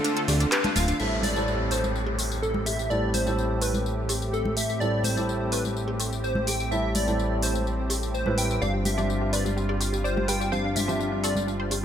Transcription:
Already playing: D3 A3 C4 D4 F4 A4 C5
0.04 D4, closed hi-hat, ride, tambourine
0.17 A4, closed hi-hat
0.28 D2 D4, snare, open hi-hat, ride, tambourine, cowbell, high woodblock
0.40 D4, snare, closed hi-hat, tambourine
0.52 G4 B4, clap, closed hi-hat, ride, tambourine
0.64 D4, snare, closed hi-hat, ride, high conga
0.75 D1 F4 F5, snare, open hi-hat, ride, tambourine
0.88 D4, closed hi-hat, ride, tambourine
1.00 A1 A2 G3 A3 C4 E4 G4 A4 E5, crash, tambourine, downlifter
1.23 D5, open hi-hat, tambourine, high conga
1.36 A2 G3 C4 E4 A4, tambourine
1.48 tambourine
1.71 C5, open hi-hat, tambourine, high woodblock
1.84 tambourine, high conga
1.96 tambourine
2.07 cowbell
2.18 open hi-hat, tambourine, high woodblock
2.32 tambourine
2.42 A4, tambourine
2.54 high conga
2.66 E5, open hi-hat, tambourine, cowbell
2.79 tambourine
2.90 A2 G3 C4 E4 A4 D5, tambourine
3.14 C5, open hi-hat, tambourine, high conga
3.26 A2 G3 C4 E4 A4, tambourine
3.38 tambourine
3.62 B4, open hi-hat, tambourine, high woodblock
3.74 tambourine, high conga
3.86 tambourine
4.09 open hi-hat, tambourine, cowbell, high woodblock
4.22 tambourine
4.33 A4, tambourine
4.45 high conga
4.57 E5, open hi-hat, tambourine
4.70 tambourine
4.80 A2 G3 C4 E4 A4 D5, tambourine
5.04 C5, open hi-hat, tambourine, high conga
5.17 A2 G3 C4 E4 A4, tambourine
5.29 tambourine
5.52 B4, open hi-hat, tambourine, high woodblock
5.65 tambourine, high conga
5.77 tambourine
5.88 cowbell
6.00 open hi-hat, tambourine, high woodblock
6.13 tambourine
6.24 C5, tambourine
6.35 high conga
6.47 G5, open hi-hat, tambourine, cowbell
6.60 tambourine
6.71 A2 G3 C4 E4 A4 E5, tambourine
6.95 D5, open hi-hat, tambourine, high conga
7.07 A2 G3 C4 E4 A4, tambourine
7.19 tambourine
7.42 C5, open hi-hat, tambourine, high woodblock
7.55 tambourine, high conga
7.67 tambourine
7.90 open hi-hat, tambourine, cowbell, high woodblock
8.03 tambourine
8.14 C5, tambourine
8.26 A2 G3 C4 E4 B4, high conga
8.38 G5, open hi-hat, tambourine
8.51 tambourine
8.62 G1 G2 F3 G3 C4 D4 F4 G4 D5 F5, tambourine
8.74 G4
8.85 G4 E5, open hi-hat, tambourine, high conga
8.98 G2 F3 C4 D4 G4 D5, tambourine
9.09 G4, tambourine
9.21 G4
9.33 B4 D5, open hi-hat, tambourine, high woodblock
9.45 G4, tambourine, high conga
9.57 G4, tambourine
9.69 D5, cowbell
9.80 G4, open hi-hat, tambourine, high woodblock
9.93 G4, tambourine
10.04 C5 D5, tambourine
10.17 G4, high conga
10.28 B4 G5, open hi-hat, tambourine, cowbell
10.40 G4, tambourine
10.52 G2 F3 C4 D4 G4 C5 F5, tambourine
10.64 D4
10.76 D4 E5, open hi-hat, tambourine, high conga
10.88 G2 F3 C4 D4 G4 C5, tambourine
11.00 D4, tambourine
11.12 D4
11.24 A4 D5, open hi-hat, tambourine, high woodblock
11.36 D4, tambourine, high conga
11.47 D4, tambourine
11.60 C5
11.71 D4, open hi-hat, tambourine, cowbell, high woodblock

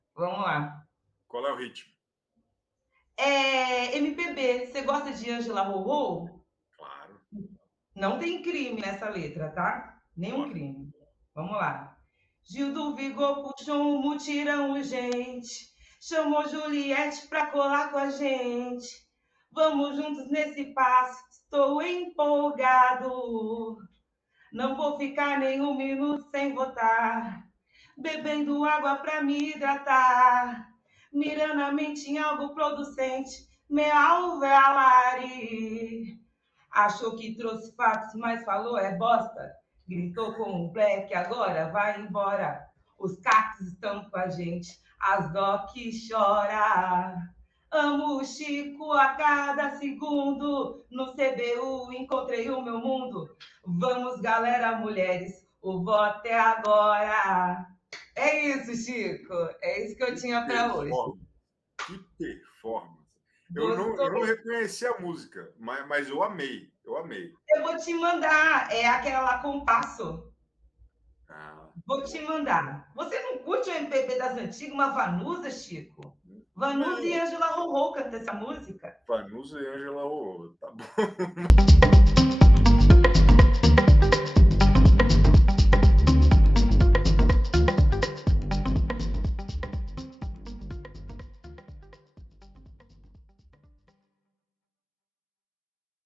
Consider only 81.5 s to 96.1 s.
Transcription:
81.58 G3, shekere
81.68 D2, kick, shekere
81.82 G3, cross-stick, muted conga, low conga, shekere
81.93 G3, kick, shekere
82.06 G1, shekere
82.17 C4, muted conga, high conga, shekere
82.31 shekere
82.41 G1 G3, kick, high conga, shekere
82.57 muted conga
82.66 A#3, shekere
82.80 G1, shekere
82.90 F4, kick, muted conga, high conga, shekere
83.04 cross-stick
83.15 G1, high conga, shekere
83.29 A#3, low conga, shekere
83.39 kick, cross-stick, muted conga, shekere
83.54 shekere
83.63 D2 A#3, high conga, shekere
83.77 G3, cross-stick, muted conga, shekere
83.88 D3, kick, shekere
84.02 G1 G4, shekere
84.12 cross-stick, muted conga, shekere
84.26 shekere
84.36 G1, kick, high conga, shekere
84.51 muted conga, shekere
84.60 G3, shekere
84.75 G1 C4, high conga, low conga, shekere
84.85 kick, muted conga, high conga, shekere
84.99 A#3, cross-stick
85.10 G1, high conga, shekere
85.24 low conga, shekere
85.34 kick, muted conga, shekere
85.48 G3, shekere
85.58 G1, kick, shekere
85.72 G3, cross-stick, muted conga, low conga, shekere
85.83 G3, kick, shekere
85.97 D2, shekere
86.07 C4, muted conga, high conga, shekere
86.22 shekere
86.31 G1 G3, kick, high conga, shekere
86.46 muted conga
86.56 A#3, shekere
86.70 G1, shekere
86.80 F4, kick, muted conga, high conga, shekere
86.95 cross-stick
87.05 G1, high conga, shekere
87.19 A#3, low conga, shekere
87.29 kick, cross-stick, muted conga, shekere
87.44 shekere
87.53 D2 F4, high conga, shekere
87.68 G3, cross-stick, muted conga, shekere
87.78 D3, kick, shekere
87.92 G1 G4, shekere
88.02 cross-stick, muted conga, shekere
88.16 shekere
88.27 G1, kick, high conga, shekere
88.42 muted conga
88.51 G3, shekere
88.65 G1 C4, high conga, low conga, shekere
88.76 kick, muted conga, high conga, shekere
88.90 A#3, cross-stick
89.00 G1, high conga, shekere
89.14 low conga, shekere
89.24 kick, muted conga, shekere
89.39 G3, shekere
89.49 D2, kick, shekere
89.63 G3, cross-stick, muted conga, low conga, shekere
89.73 G3, kick, shekere
89.87 G1, shekere
89.97 C4, muted conga, high conga, shekere
90.12 shekere
90.21 G1 G3, kick, high conga, shekere
90.36 muted conga
90.46 A#3, shekere
90.61 G1, shekere
90.70 F4, kick, muted conga, high conga, shekere
90.85 cross-stick
90.95 G1, high conga, shekere
91.09 A#3, low conga, shekere
91.19 kick, cross-stick, muted conga, shekere
91.34 shekere
91.44 D2 F4, high conga, shekere
91.58 G3, cross-stick, muted conga, shekere
91.68 D3, kick, shekere
91.82 G1 G4, shekere
91.93 cross-stick, muted conga, shekere
92.06 shekere
92.17 G1, kick, high conga, shekere
92.31 muted conga, shekere
92.41 G3, shekere
92.55 G1 C4, high conga, low conga, shekere
92.66 kick, muted conga, high conga, shekere
92.80 A#3, cross-stick, shekere
92.90 G1, high conga, shekere
93.04 low conga, shekere
93.14 kick, muted conga, shekere
93.29 G3, shekere
93.39 D2, kick, shekere
93.53 D3, cross-stick, muted conga, low conga, shekere
93.64 D4, kick, shekere
93.78 G1, shekere
93.87 G3, cross-stick, muted conga, high conga, shekere
94.02 shekere

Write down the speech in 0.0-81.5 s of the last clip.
Vamos lá. Qual é o ritmo? É MPB. Você gosta de Angela Rorô? Não tem crime nessa letra, tá? Nenhum crime. Vamos lá. Gil do Vigor puxou um mutirão urgente. Chamou Juliette pra colar com a gente. Vamos juntos nesse passo, estou empolgado. Não vou ficar nenhum minuto sem votar. Bebendo água pra me hidratar. Mirando a mente em algo producente. Me alvealari. Achou que trouxe fatos, mas falou é bosta. Gritou com um black, agora vai embora. Os cactos estão com a gente, as doc chora. Amo o Chico a cada segundo. No CBU encontrei o meu mundo. Vamos, galera, mulheres, o voto é agora. É isso, Chico. É isso que eu tinha para hoje. Que performance. Eu não, eu não, reconheci a música, mas, mas eu amei. Eu amei. Eu vou te mandar. É aquela lá com passo. Ah, vou te mandar. Você não curte o MPB das antigas, uma Vanusa, Chico? Vanusa e Angela Rorô cantam essa música. Vanusa e Angela Rorô, tá bom.